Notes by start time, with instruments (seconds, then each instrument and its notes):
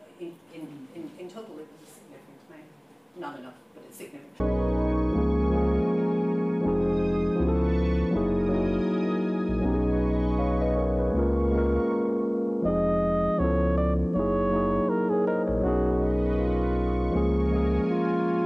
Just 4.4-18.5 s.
Already playing: sub bass B1, tine electric piano F#3 B3 C#4 D#4 G#4 A#4 C#5, analog synth pad B4 D#5 G#5 C#6
4.42 flugelhorn D#4
5.11 sub bass C#2, tine electric piano F3 G#3 A#3, analog synth pad A#4
5.16 tine electric piano C#4 G#4
5.50 tine electric piano F3 G#3 A#3
5.55 tine electric piano C#4 G#4
6.61 sub bass F1, tine electric piano F3 G#3 C4, analog synth pad C5 D#6
6.66 tine electric piano D#4 G#4
7.35 tine electric piano F3 B3 C#4, analog synth pad B4 A5 C#6
7.39 sub bass C#2, tine electric piano E4 G4
7.48 tine electric piano A4
8.11 sub bass F#1, tine electric piano F#3 A#3 D#4, analog synth pad A#4 D#5 G#5 D#6
8.15 tine electric piano E4 G#4
8.49 tine electric piano F#3 A#3 D#4
8.53 tine electric piano E4 F#4
9.48 sub bass A#1
9.61 sub bass B1, tine electric piano F#3 B3 C#4, analog synth pad B4 D#5 C#6
9.66 tine electric piano D#4 G4
9.74 tine electric piano G#4
10.39 tine electric piano C#5 F5
10.61 tine electric piano B4 D#5
10.77 tine electric piano A#4 C#5
10.99 tine electric piano G#4 B4
11.12 sub bass C#2, tine electric piano G#3 A#3 C#4, analog synth pad A#4 F5 C#6
11.17 tine electric piano F4 A#4
11.51 tine electric piano G#3 A#3 C#4
11.56 tine electric piano F4 A#4
12.62 sub bass F1, tine electric piano F3 G#3 C4, flugelhorn D#5
12.67 tine electric piano D#4 G#4
13.37 sub bass C#2, tine electric piano F3 B3 C#4, flugelhorn C#5
13.42 tine electric piano E4 A4
13.77 flugelhorn D5
14.13 sub bass F#1, tine electric piano F#3 A#3 D#4, flugelhorn C#5
14.18 tine electric piano E4 G#4
14.50 tine electric piano F#3 A#3 D#4
14.55 tine electric piano E4 G#4
14.89 flugelhorn A#4
15.10 flugelhorn G#4, tine electric piano A#4 C#5
15.27 flugelhorn A#4, tine electric piano C5 D#5
15.47 sub bass A#1, tine electric piano A#4 C#5
15.61 sub bass B1, tine electric piano F#3 B3 C#4, flugelhorn F#4, analog synth pad B4 D#5 C#6
15.66 tine electric piano D#4 G#4
16.39 flugelhorn F4
17.11 sub bass C#2, tine electric piano F3 G#3 A#3, analog synth pad A#4 G#5
17.15 tine electric piano C#4 G#4
17.49 tine electric piano F3 G#3 A#3
17.54 tine electric piano C#4 G#4
17.90 flugelhorn F4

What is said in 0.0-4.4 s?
in, in, in, in total it was a significant amount. Not enough, but it's significant.